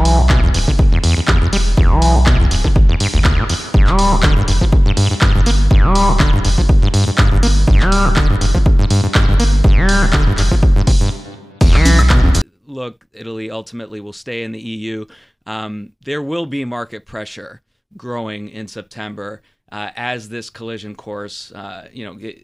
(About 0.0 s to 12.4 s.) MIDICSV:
0, 0, Header, 1, 4, 480
1, 0, Start_track
1, 0, Tempo, 491803
1, 1730, Time_signature, 4, 2, 24, 8
1, 12118, End_track
2, 0, Start_track
2, 0, Title_t, "Acid bass"
2, 0, Program_c, 0, 38
2, 0, Note_on_c, 0, 52, 77
2, 181, Note_on_c, 0, 40, 80
2, 195, Note_off_c, 0, 52, 0
2, 217, Note_off_c, 0, 40, 0
2, 291, Note_on_c, 0, 47, 99
2, 398, Note_off_c, 0, 47, 0
2, 420, Note_on_c, 0, 40, 100
2, 481, Note_off_c, 0, 40, 0
2, 531, Note_on_c, 0, 40, 76
2, 574, Note_off_c, 0, 40, 0
2, 661, Note_on_c, 0, 50, 78
2, 697, Note_off_c, 0, 50, 0
2, 901, Note_on_c, 0, 40, 76
2, 961, Note_off_c, 0, 40, 0
2, 1011, Note_on_c, 0, 40, 97
2, 1118, Note_off_c, 0, 40, 0
2, 1140, Note_on_c, 0, 40, 81
2, 1177, Note_off_c, 0, 40, 0
2, 1251, Note_on_c, 0, 40, 100
2, 1358, Note_off_c, 0, 40, 0
2, 1380, Note_on_c, 0, 40, 101
2, 1441, Note_off_c, 0, 40, 0
2, 1490, Note_on_c, 0, 55, 77
2, 1533, Note_off_c, 0, 55, 0
2, 1731, Note_on_c, 0, 40, 81
2, 1860, Note_on_c, 0, 52, 78
2, 1875, Note_off_c, 0, 40, 0
2, 2100, Note_on_c, 0, 40, 76
2, 2115, Note_off_c, 0, 52, 0
2, 2137, Note_off_c, 0, 40, 0
2, 2210, Note_on_c, 0, 47, 100
2, 2317, Note_off_c, 0, 47, 0
2, 2340, Note_on_c, 0, 40, 103
2, 2401, Note_off_c, 0, 40, 0
2, 2451, Note_on_c, 0, 40, 79
2, 2493, Note_off_c, 0, 40, 0
2, 2580, Note_on_c, 0, 50, 75
2, 2617, Note_off_c, 0, 50, 0
2, 2821, Note_on_c, 0, 40, 76
2, 2881, Note_off_c, 0, 40, 0
2, 2931, Note_on_c, 0, 43, 75
2, 3002, Note_off_c, 0, 43, 0
2, 3061, Note_on_c, 0, 38, 80
2, 3121, Note_off_c, 0, 38, 0
2, 3171, Note_on_c, 0, 38, 100
2, 3300, Note_on_c, 0, 47, 104
2, 3315, Note_off_c, 0, 38, 0
2, 3361, Note_off_c, 0, 47, 0
2, 3411, Note_on_c, 0, 40, 76
2, 3454, Note_off_c, 0, 40, 0
2, 3651, Note_on_c, 0, 43, 84
2, 3781, Note_on_c, 0, 55, 81
2, 3795, Note_off_c, 0, 43, 0
2, 4020, Note_on_c, 0, 43, 78
2, 4035, Note_off_c, 0, 55, 0
2, 4057, Note_off_c, 0, 43, 0
2, 4130, Note_on_c, 0, 50, 102
2, 4238, Note_off_c, 0, 50, 0
2, 4260, Note_on_c, 0, 43, 100
2, 4321, Note_off_c, 0, 43, 0
2, 4371, Note_on_c, 0, 43, 76
2, 4414, Note_off_c, 0, 43, 0
2, 4500, Note_on_c, 0, 53, 75
2, 4537, Note_off_c, 0, 53, 0
2, 4741, Note_on_c, 0, 43, 76
2, 4801, Note_off_c, 0, 43, 0
2, 4851, Note_on_c, 0, 43, 99
2, 4958, Note_off_c, 0, 43, 0
2, 4981, Note_on_c, 0, 43, 78
2, 5017, Note_off_c, 0, 43, 0
2, 5091, Note_on_c, 0, 43, 98
2, 5198, Note_off_c, 0, 43, 0
2, 5221, Note_on_c, 0, 43, 100
2, 5281, Note_off_c, 0, 43, 0
2, 5332, Note_on_c, 0, 58, 77
2, 5374, Note_off_c, 0, 58, 0
2, 5571, Note_on_c, 0, 43, 81
2, 5701, Note_on_c, 0, 55, 80
2, 5716, Note_off_c, 0, 43, 0
2, 5941, Note_on_c, 0, 43, 79
2, 5956, Note_off_c, 0, 55, 0
2, 5977, Note_off_c, 0, 43, 0
2, 6051, Note_on_c, 0, 50, 99
2, 6158, Note_off_c, 0, 50, 0
2, 6181, Note_on_c, 0, 43, 100
2, 6241, Note_off_c, 0, 43, 0
2, 6291, Note_on_c, 0, 43, 78
2, 6334, Note_off_c, 0, 43, 0
2, 6421, Note_on_c, 0, 53, 79
2, 6457, Note_off_c, 0, 53, 0
2, 6661, Note_on_c, 0, 43, 77
2, 6721, Note_off_c, 0, 43, 0
2, 6771, Note_on_c, 0, 43, 101
2, 6878, Note_off_c, 0, 43, 0
2, 6901, Note_on_c, 0, 43, 77
2, 6937, Note_off_c, 0, 43, 0
2, 7011, Note_on_c, 0, 43, 101
2, 7118, Note_off_c, 0, 43, 0
2, 7141, Note_on_c, 0, 43, 97
2, 7201, Note_off_c, 0, 43, 0
2, 7251, Note_on_c, 0, 58, 75
2, 7293, Note_off_c, 0, 58, 0
2, 7490, Note_on_c, 0, 43, 80
2, 7620, Note_on_c, 0, 55, 78
2, 7635, Note_off_c, 0, 43, 0
2, 7860, Note_on_c, 0, 43, 77
2, 7874, Note_off_c, 0, 55, 0
2, 7896, Note_off_c, 0, 43, 0
2, 7970, Note_on_c, 0, 50, 102
2, 8077, Note_off_c, 0, 50, 0
2, 8100, Note_on_c, 0, 43, 102
2, 8161, Note_off_c, 0, 43, 0
2, 8210, Note_on_c, 0, 43, 77
2, 8253, Note_off_c, 0, 43, 0
2, 8339, Note_on_c, 0, 53, 78
2, 8376, Note_off_c, 0, 53, 0
2, 8580, Note_on_c, 0, 43, 77
2, 8641, Note_off_c, 0, 43, 0
2, 8690, Note_on_c, 0, 43, 97
2, 8797, Note_off_c, 0, 43, 0
2, 8820, Note_on_c, 0, 43, 78
2, 8857, Note_off_c, 0, 43, 0
2, 8930, Note_on_c, 0, 43, 101
2, 9038, Note_off_c, 0, 43, 0
2, 9061, Note_on_c, 0, 43, 101
2, 9121, Note_off_c, 0, 43, 0
2, 9171, Note_on_c, 0, 58, 77
2, 9213, Note_off_c, 0, 58, 0
2, 9411, Note_on_c, 0, 43, 81
2, 9541, Note_on_c, 0, 55, 82
2, 9555, Note_off_c, 0, 43, 0
2, 9781, Note_on_c, 0, 43, 79
2, 9796, Note_off_c, 0, 55, 0
2, 9817, Note_off_c, 0, 43, 0
2, 9891, Note_on_c, 0, 50, 103
2, 9998, Note_off_c, 0, 50, 0
2, 10020, Note_on_c, 0, 43, 101
2, 10081, Note_off_c, 0, 43, 0
2, 10131, Note_on_c, 0, 43, 76
2, 10174, Note_off_c, 0, 43, 0
2, 10261, Note_on_c, 0, 53, 74
2, 10297, Note_off_c, 0, 53, 0
2, 10500, Note_on_c, 0, 43, 78
2, 10561, Note_off_c, 0, 43, 0
2, 10611, Note_on_c, 0, 48, 76
2, 10654, Note_off_c, 0, 48, 0
2, 10740, Note_on_c, 0, 43, 78
2, 10831, Note_off_c, 0, 43, 0
2, 11330, Note_on_c, 0, 40, 83
2, 11460, Note_on_c, 0, 52, 79
2, 11474, Note_off_c, 0, 40, 0
2, 11700, Note_on_c, 0, 40, 77
2, 11715, Note_off_c, 0, 52, 0
2, 11737, Note_off_c, 0, 40, 0
2, 11810, Note_on_c, 0, 47, 102
2, 11917, Note_off_c, 0, 47, 0
2, 11940, Note_on_c, 0, 40, 100
2, 12001, Note_off_c, 0, 40, 0
2, 12050, Note_on_c, 0, 40, 79
2, 12093, Note_off_c, 0, 40, 0
2, 12118, End_track
3, 0, Start_track
3, 0, Title_t, "Sub bass"
3, 0, Program_c, 1, 38
3, 0, Note_on_c, 1, 35, 95
3, 499, Note_off_c, 1, 35, 0
3, 530, Note_on_c, 1, 26, 89
3, 637, Note_off_c, 1, 26, 0
3, 1380, Note_on_c, 1, 28, 94
3, 1699, Note_off_c, 1, 28, 0
3, 1731, Note_on_c, 1, 28, 99
3, 1838, Note_off_c, 1, 28, 0
3, 1861, Note_on_c, 1, 35, 89
3, 2420, Note_off_c, 1, 35, 0
3, 2451, Note_on_c, 1, 26, 95
3, 2557, Note_off_c, 1, 26, 0
3, 2691, Note_on_c, 1, 31, 95
3, 2798, Note_off_c, 1, 31, 0
3, 3060, Note_on_c, 1, 31, 93
3, 3254, Note_off_c, 1, 31, 0
3, 3300, Note_on_c, 1, 28, 100
3, 3391, Note_off_c, 1, 28, 0
3, 3651, Note_on_c, 1, 31, 96
3, 3758, Note_off_c, 1, 31, 0
3, 3781, Note_on_c, 1, 26, 91
3, 4340, Note_off_c, 1, 26, 0
3, 4371, Note_on_c, 1, 29, 92
3, 4478, Note_off_c, 1, 29, 0
3, 5220, Note_on_c, 1, 31, 94
3, 5539, Note_off_c, 1, 31, 0
3, 5571, Note_on_c, 1, 31, 99
3, 5677, Note_off_c, 1, 31, 0
3, 5700, Note_on_c, 1, 26, 92
3, 6259, Note_off_c, 1, 26, 0
3, 6290, Note_on_c, 1, 29, 93
3, 6397, Note_off_c, 1, 29, 0
3, 7140, Note_on_c, 1, 31, 94
3, 7459, Note_off_c, 1, 31, 0
3, 7491, Note_on_c, 1, 31, 102
3, 7597, Note_off_c, 1, 31, 0
3, 7620, Note_on_c, 1, 26, 97
3, 8179, Note_off_c, 1, 26, 0
3, 8210, Note_on_c, 1, 29, 93
3, 8317, Note_off_c, 1, 29, 0
3, 9061, Note_on_c, 1, 31, 94
3, 9380, Note_off_c, 1, 31, 0
3, 9411, Note_on_c, 1, 31, 98
3, 9517, Note_off_c, 1, 31, 0
3, 9540, Note_on_c, 1, 26, 94
3, 10099, Note_off_c, 1, 26, 0
3, 10130, Note_on_c, 1, 29, 93
3, 10237, Note_off_c, 1, 29, 0
3, 11331, Note_on_c, 1, 28, 101
3, 11438, Note_off_c, 1, 28, 0
3, 11461, Note_on_c, 1, 35, 94
3, 12020, Note_off_c, 1, 35, 0
3, 12050, Note_on_c, 1, 26, 95
3, 12118, Note_off_c, 1, 26, 0
3, 12118, End_track
4, 0, Start_track
4, 0, Title_t, "Drums"
4, 50, Note_on_c, 9, 46, 111
4, 148, Note_off_c, 9, 46, 0
4, 286, Note_on_c, 9, 39, 123
4, 291, Note_on_c, 9, 36, 115
4, 384, Note_off_c, 9, 39, 0
4, 389, Note_off_c, 9, 36, 0
4, 530, Note_on_c, 9, 46, 100
4, 628, Note_off_c, 9, 46, 0
4, 661, Note_on_c, 9, 36, 61
4, 758, Note_off_c, 9, 36, 0
4, 771, Note_on_c, 9, 36, 127
4, 869, Note_off_c, 9, 36, 0
4, 1011, Note_on_c, 9, 46, 113
4, 1108, Note_off_c, 9, 46, 0
4, 1246, Note_on_c, 9, 39, 117
4, 1251, Note_on_c, 9, 36, 119
4, 1344, Note_off_c, 9, 39, 0
4, 1349, Note_off_c, 9, 36, 0
4, 1490, Note_on_c, 9, 46, 95
4, 1588, Note_off_c, 9, 46, 0
4, 1731, Note_on_c, 9, 36, 120
4, 1829, Note_off_c, 9, 36, 0
4, 1971, Note_on_c, 9, 46, 107
4, 2068, Note_off_c, 9, 46, 0
4, 2207, Note_on_c, 9, 39, 116
4, 2211, Note_on_c, 9, 36, 118
4, 2304, Note_off_c, 9, 39, 0
4, 2309, Note_off_c, 9, 36, 0
4, 2451, Note_on_c, 9, 46, 98
4, 2549, Note_off_c, 9, 46, 0
4, 2581, Note_on_c, 9, 36, 63
4, 2679, Note_off_c, 9, 36, 0
4, 2691, Note_on_c, 9, 36, 118
4, 2789, Note_off_c, 9, 36, 0
4, 2931, Note_on_c, 9, 46, 109
4, 3028, Note_off_c, 9, 46, 0
4, 3167, Note_on_c, 9, 39, 112
4, 3171, Note_on_c, 9, 36, 121
4, 3264, Note_off_c, 9, 39, 0
4, 3269, Note_off_c, 9, 36, 0
4, 3411, Note_on_c, 9, 46, 98
4, 3508, Note_off_c, 9, 46, 0
4, 3651, Note_on_c, 9, 36, 120
4, 3749, Note_off_c, 9, 36, 0
4, 3777, Note_on_c, 9, 39, 35
4, 3874, Note_off_c, 9, 39, 0
4, 3891, Note_on_c, 9, 46, 104
4, 3988, Note_off_c, 9, 46, 0
4, 4126, Note_on_c, 9, 39, 112
4, 4131, Note_on_c, 9, 36, 114
4, 4224, Note_off_c, 9, 39, 0
4, 4229, Note_off_c, 9, 36, 0
4, 4371, Note_on_c, 9, 46, 92
4, 4468, Note_off_c, 9, 46, 0
4, 4501, Note_on_c, 9, 36, 61
4, 4598, Note_off_c, 9, 36, 0
4, 4611, Note_on_c, 9, 36, 117
4, 4709, Note_off_c, 9, 36, 0
4, 4851, Note_on_c, 9, 46, 104
4, 4948, Note_off_c, 9, 46, 0
4, 5087, Note_on_c, 9, 39, 113
4, 5091, Note_on_c, 9, 36, 118
4, 5184, Note_off_c, 9, 39, 0
4, 5189, Note_off_c, 9, 36, 0
4, 5331, Note_on_c, 9, 46, 93
4, 5428, Note_off_c, 9, 46, 0
4, 5571, Note_on_c, 9, 36, 112
4, 5668, Note_off_c, 9, 36, 0
4, 5811, Note_on_c, 9, 46, 101
4, 5908, Note_off_c, 9, 46, 0
4, 6047, Note_on_c, 9, 39, 113
4, 6051, Note_on_c, 9, 36, 108
4, 6145, Note_off_c, 9, 39, 0
4, 6148, Note_off_c, 9, 36, 0
4, 6291, Note_on_c, 9, 46, 89
4, 6388, Note_off_c, 9, 46, 0
4, 6421, Note_on_c, 9, 36, 59
4, 6518, Note_off_c, 9, 36, 0
4, 6531, Note_on_c, 9, 36, 115
4, 6628, Note_off_c, 9, 36, 0
4, 6771, Note_on_c, 9, 46, 102
4, 6869, Note_off_c, 9, 46, 0
4, 7007, Note_on_c, 9, 39, 110
4, 7011, Note_on_c, 9, 36, 117
4, 7104, Note_off_c, 9, 39, 0
4, 7108, Note_off_c, 9, 36, 0
4, 7251, Note_on_c, 9, 46, 90
4, 7348, Note_off_c, 9, 46, 0
4, 7491, Note_on_c, 9, 36, 116
4, 7588, Note_off_c, 9, 36, 0
4, 7616, Note_on_c, 9, 39, 39
4, 7714, Note_off_c, 9, 39, 0
4, 7731, Note_on_c, 9, 46, 102
4, 7828, Note_off_c, 9, 46, 0
4, 7966, Note_on_c, 9, 39, 113
4, 7971, Note_on_c, 9, 36, 106
4, 8064, Note_off_c, 9, 39, 0
4, 8068, Note_off_c, 9, 36, 0
4, 8211, Note_on_c, 9, 46, 87
4, 8308, Note_off_c, 9, 46, 0
4, 8341, Note_on_c, 9, 36, 59
4, 8438, Note_off_c, 9, 36, 0
4, 8451, Note_on_c, 9, 36, 108
4, 8548, Note_off_c, 9, 36, 0
4, 8691, Note_on_c, 9, 46, 104
4, 8788, Note_off_c, 9, 46, 0
4, 8927, Note_on_c, 9, 39, 115
4, 8931, Note_on_c, 9, 36, 111
4, 9024, Note_off_c, 9, 39, 0
4, 9028, Note_off_c, 9, 36, 0
4, 9171, Note_on_c, 9, 46, 86
4, 9268, Note_off_c, 9, 46, 0
4, 9411, Note_on_c, 9, 36, 113
4, 9508, Note_off_c, 9, 36, 0
4, 9650, Note_on_c, 9, 46, 106
4, 9748, Note_off_c, 9, 46, 0
4, 9886, Note_on_c, 9, 39, 120
4, 9891, Note_on_c, 9, 36, 112
4, 9984, Note_off_c, 9, 39, 0
4, 9988, Note_off_c, 9, 36, 0
4, 10126, Note_on_c, 9, 39, 39
4, 10130, Note_on_c, 9, 46, 90
4, 10224, Note_off_c, 9, 39, 0
4, 10228, Note_off_c, 9, 46, 0
4, 10261, Note_on_c, 9, 36, 59
4, 10358, Note_off_c, 9, 36, 0
4, 10371, Note_on_c, 9, 36, 113
4, 10469, Note_off_c, 9, 36, 0
4, 10611, Note_on_c, 9, 36, 81
4, 10611, Note_on_c, 9, 46, 102
4, 10708, Note_off_c, 9, 36, 0
4, 10708, Note_off_c, 9, 46, 0
4, 11331, Note_on_c, 9, 36, 125
4, 11331, Note_on_c, 9, 49, 111
4, 11333, Note_on_c, 9, 82, 35
4, 11428, Note_off_c, 9, 49, 0
4, 11429, Note_off_c, 9, 36, 0
4, 11430, Note_off_c, 9, 82, 0
4, 11456, Note_on_c, 9, 39, 40
4, 11554, Note_off_c, 9, 39, 0
4, 11571, Note_on_c, 9, 46, 109
4, 11571, Note_on_c, 9, 63, 60
4, 11572, Note_on_c, 9, 82, 84
4, 11668, Note_off_c, 9, 46, 0
4, 11668, Note_off_c, 9, 63, 0
4, 11670, Note_off_c, 9, 82, 0
4, 11700, Note_on_c, 9, 76, 80
4, 11702, Note_on_c, 9, 82, 45
4, 11798, Note_off_c, 9, 76, 0
4, 11800, Note_off_c, 9, 82, 0
4, 11807, Note_on_c, 9, 39, 125
4, 11811, Note_on_c, 9, 36, 119
4, 11813, Note_on_c, 9, 82, 36
4, 11904, Note_off_c, 9, 39, 0
4, 11909, Note_off_c, 9, 36, 0
4, 11910, Note_off_c, 9, 82, 0
4, 11941, Note_on_c, 9, 63, 39
4, 12038, Note_off_c, 9, 63, 0
4, 12051, Note_on_c, 9, 46, 96
4, 12052, Note_on_c, 9, 82, 88
4, 12118, Note_off_c, 9, 46, 0
4, 12118, Note_off_c, 9, 82, 0
4, 12118, End_track
0, 0, End_of_file